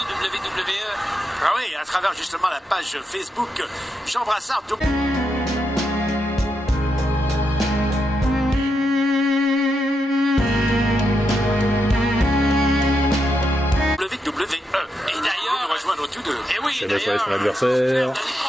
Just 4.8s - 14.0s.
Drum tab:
CC |------|------|x-----|x-----|
RD |------|------|------|-xxxxx|
HH |xxxxxx|xxxxxx|------|------|
SD |--oo--|---o--|------|---o--|
BD |o----o|o----o|o-----|o----o|

CC |------|
RD |xxxxxx|
HH |------|
SD |---o--|
BD |o----o|